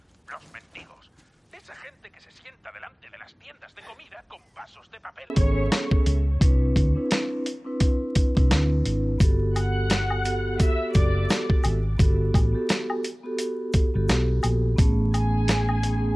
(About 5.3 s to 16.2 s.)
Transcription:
Already playing: B3 C#4 G#4 A4
5.36 G#1 C#5 C#6, kick, closed hi-hat
5.72 cross-stick, snare, closed hi-hat
5.91 kick
6.06 C#2, closed hi-hat
6.40 C2 C4 D4 E4 B4, kick, closed hi-hat
6.76 D2, kick, closed hi-hat
6.95 C4 D4 E4 B4
7.11 cross-stick, snare, closed hi-hat
7.46 closed hi-hat
7.64 C4 D4 E4 B4
7.80 kick, closed hi-hat
8.15 kick, closed hi-hat
8.35 C2 C4 D4 E4 B4, kick, closed hi-hat
8.51 D2, cross-stick, snare, closed hi-hat
8.86 G#1, closed hi-hat
9.18 G1 B3 F#4 G4 A4, kick, closed hi-hat, shaker
9.55 F#5 F#6, closed hi-hat, high woodblock, shaker
9.90 cross-stick, snare, closed hi-hat, shaker
10.10 high woodblock
10.24 B3 F#4 G4 A4, closed hi-hat, shaker
10.58 B3 F#4 G4 A4 E5 E6, kick, closed hi-hat, shaker
10.93 F#1 D5 D6, kick, closed hi-hat, shaker
11.29 cross-stick, snare, closed hi-hat, shaker
11.50 kick
11.64 G#1, closed hi-hat, high woodblock, shaker
11.98 G1 B3 F#4 G4 A4, kick, closed hi-hat, shaker
12.34 A1, kick, closed hi-hat, high woodblock, shaker
12.53 B3 F#4 G4 A4
12.69 cross-stick, snare, closed hi-hat, shaker
12.90 high woodblock
13.04 closed hi-hat, shaker
13.23 B3 F#4 G4 A4
13.39 closed hi-hat, shaker
13.73 kick, closed hi-hat, shaker
13.94 G1 B3 F#4 G4 A4
14.09 B1, cross-stick, snare, closed hi-hat, shaker
14.43 A#1, closed hi-hat, high woodblock, shaker
14.76 A1 A3 B3 C#4 G#4, kick, closed hi-hat, shaker
15.14 G#4 G#5, closed hi-hat, high woodblock, shaker
15.48 cross-stick, snare, closed hi-hat, shaker
15.69 high woodblock
15.83 A3 B3 C#4 G#4, closed hi-hat, shaker

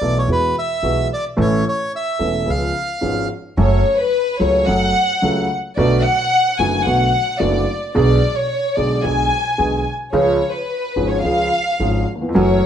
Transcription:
Already playing: D5
0.01 B1 B2 E3 A3 B3 A4
0.19 C#5
0.28 E2 E3 G#3 B3 F#4
0.32 B4
0.59 E5
0.83 B1 B2 E3 G#3 B3 F#4
1.13 D5
1.37 A1 A2 E3 A3 C#4 A4
1.41 C#5
1.69 C#5
1.96 E5
2.19 E1 E2 E3 A3 C#4 A4
2.46 C#2 C#3 F3 B3 C#4 G#4
2.50 F5
3.01 G#1 G#2 F3 B3 C#4 G#4
3.57 F#1 F#2 F#3 A3 C#4 A4 C#5
3.98 B4
4.39 C#2 C#3 F#3 A3 C#4 A4 C#5
4.67 F#1 F#2 F#3 A3 C#4 A4 F#5
5.22 C#2 C#3 F#3 A3 C#4 A4
5.77 B1 B2 D3 A3 B3 F#4 D5
6.05 F#5
6.59 F#1 F#2 D3 A3 B3 F#4 G#5
6.86 B1 B2 D3 A3 B3 F#4 F#5
7.40 F#1 F#2 D3 A3 B3 F#4 D5
7.95 B1 B2 D3 G#3 B3 G#4 D5
8.35 C#5
8.76 B1 B2 D3 G#3 B3 G#4 D5
9.03 B1 B2 D3 G#3 B3 G#4 G#5
9.58 B1 B2 D3 G#3 B3 G#4
10.12 C#2 C#3 F3 G#3 C#4 G#4 C#5
10.54 B4
10.96 G#1 G#2 F3 G#3 C#4 G#4
11.09 C#5
11.22 C#2 C#3 F3 G#3 C#4 G#4 F5
11.80 G#1 G#2 F3 G#3 C#4 G#4
12.15 D#2
12.22 E2
12.29 F2
12.34 F#1 F#2 E3 F#3 A3 C#4 F#4 C#5

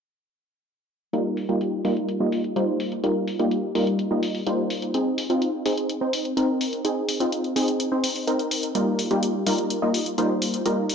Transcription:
1.13 G3 A#3 D#4 F4 A#4, closed hi-hat
1.37 open hi-hat
1.49 G3 A#3 D#4 F4 G4, closed hi-hat
1.61 closed hi-hat
1.85 G3 A#3 D#4 F4 A#4, open hi-hat
1.97 closed hi-hat
2.09 closed hi-hat
2.20 G3 A#3 D#4 F4 D#5
2.32 open hi-hat
2.44 closed hi-hat
2.56 G3 A#3 D#4 F4 C5, closed hi-hat
2.80 open hi-hat
2.92 closed hi-hat
3.04 G3 A#3 D#4 F4 A#4, closed hi-hat
3.28 open hi-hat
3.39 G3 A#3 D#4 F4 G4, closed hi-hat
3.51 closed hi-hat
3.75 G3 A#3 D#4 F4 A#4, open hi-hat
3.87 closed hi-hat
3.99 closed hi-hat
4.11 G3 A#3 D#4 F4 D#5
4.23 open hi-hat
4.35 open hi-hat
4.47 G3 A#3 D#4 F4 C5, closed hi-hat
4.70 open hi-hat
4.82 closed hi-hat
4.94 C4 D#4 G#4, closed hi-hat
5.18 open hi-hat
5.30 C4 D#4 F4, closed hi-hat
5.42 closed hi-hat
5.66 C4 D#4 G#4, open hi-hat
5.77 closed hi-hat
5.89 closed hi-hat
6.01 C4 D#4 C5
6.13 open hi-hat
6.25 closed hi-hat
6.37 C4 D#4 A#4, closed hi-hat
6.61 open hi-hat
6.73 closed hi-hat
6.85 C4 D#4 G#4, closed hi-hat
7.09 open hi-hat
7.20 C4 D#4 F4, closed hi-hat
7.32 closed hi-hat
7.44 closed hi-hat
7.56 C4 D#4 G#4, open hi-hat
7.68 closed hi-hat
7.80 closed hi-hat
7.92 C4 D#4 C5
8.04 open hi-hat
8.16 open hi-hat
8.27 C4 D#4 A#4, closed hi-hat
8.39 closed hi-hat
8.51 open hi-hat
8.63 closed hi-hat
8.75 G3 A#3 D#4 F4 A#4, closed hi-hat
8.99 open hi-hat
9.11 G3 A#3 D#4 F4 G4, closed hi-hat
9.23 closed hi-hat
9.47 G3 A#3 D#4 F4 A#4, open hi-hat
9.58 closed hi-hat
9.70 closed hi-hat
9.82 G3 A#3 D#4 F4 D#5
9.94 open hi-hat
10.06 closed hi-hat
10.18 G3 A#3 D#4 F4 C5, closed hi-hat
10.42 open hi-hat
10.54 closed hi-hat
10.66 G3 A#3 D#4 F4 A#4, closed hi-hat
10.89 open hi-hat

